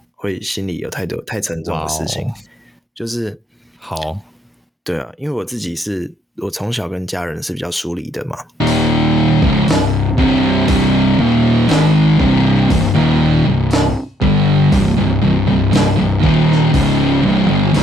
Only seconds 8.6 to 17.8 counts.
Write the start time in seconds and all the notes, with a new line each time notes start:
Already playing: D#1 D#2 A#2 D#3
8.67 open hi-hat
9.42 C#1 C#2 G#2, kick
9.68 C1 C2 G2, snare, open hi-hat
10.18 C1 C2 G2 C3, kick
10.68 C1 C2 G2 C3, kick, open hi-hat
11.19 D#1 D#2 A#2 D#3
11.68 G#1 G#2 D#3 G#3, snare, open hi-hat
12.19 C1 C2 G2 C3, kick
12.70 C1 C2 G2, kick, open hi-hat
12.94 D#1 D#2 A#2 D#3
13.45 C1 C2 G2
13.71 snare, open hi-hat
14.22 G1 G2 D3 G3, kick
14.72 C1 C2 G2, kick, open hi-hat
14.97 C1 C2 G2
15.22 C1 C2 G2
15.48 C1 C2 G2
15.73 C1 C2 G2, snare, open hi-hat
15.98 C1 C2 G2
16.23 D#1 D#2 A#2 D#3, kick
16.52 snare
16.73 C#1 C#2 G#2 C#3, kick, open hi-hat
17.23 C1 C2 G2
17.48 G1 G2 D3
17.74 C1 C2 G2 C3, snare, open hi-hat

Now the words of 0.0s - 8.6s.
会心里有太多太沉重的事情，就是好，对啊，因为我自己是。我从小跟家人是比较疏离的嘛，